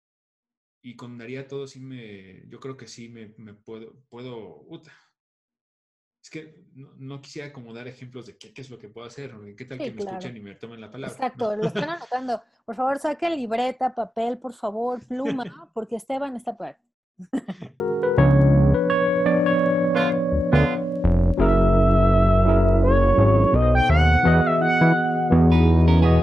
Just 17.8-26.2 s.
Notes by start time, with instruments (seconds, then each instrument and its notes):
Already playing: tine electric piano F#4 G#4 A#4
18.03 tine electric piano B4
18.17 analog synth bass C#2, tine electric piano F3 B3 D4 C#5
18.74 tine electric piano B4
18.90 tine electric piano C#5
19.25 tine electric piano F3 B3 D4 D5
19.46 tine electric piano C#5
19.95 horn section D3 B3 F4
20.32 analog synth bass D2
20.51 analog synth bass D2, horn section D3 B3 F4
21.04 analog synth bass F1
21.37 analog synth bass F#1, tine electric piano F#3 C#4 E4 G#4, analog synth lead E5
21.42 tine electric piano A#4
22.45 tine electric piano F#3 C#4 E4 G#4
22.49 tine electric piano A#4
22.83 analog synth lead C#5
23.16 analog synth bass G#1, tine electric piano F#3 C#4 E4 G#4
23.21 tine electric piano C#5
23.51 analog synth bass B1, tine electric piano B2 B3 D#4 A4, analog synth lead D#5
23.56 tine electric piano B4
23.62 tine electric piano C5
23.75 analog synth lead G5
23.89 analog synth bass D#2, analog synth lead F#5
24.23 analog synth bass E2, tine electric piano E3 B3 F#4 G#4
24.27 tine electric piano D#5
24.46 analog synth lead E5
24.61 analog synth bass E3, analog synth lead F#5
24.81 analog synth bass E3
25.30 analog synth bass E2, tine electric piano E3 B3 F#4 G#4
25.34 tine electric piano F#5
25.52 clean electric guitar D#4 B4
25.88 clean electric guitar C#4 A#4
26.01 tine electric piano B2 E3 F#4 G#4, clean electric guitar B3 G#4
26.06 tine electric piano D#5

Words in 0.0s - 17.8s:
y con daría todo sí me, yo creo que sí me, me puedo, puedo, es que no, quisiera como dar ejemplos de qué, qué, es lo que puedo hacer, qué tal que me escuchen y me tomen la palabra. Exacto, lo están anotando. Por favor, saquen libreta, papel, por favor, pluma, porque Esteban está para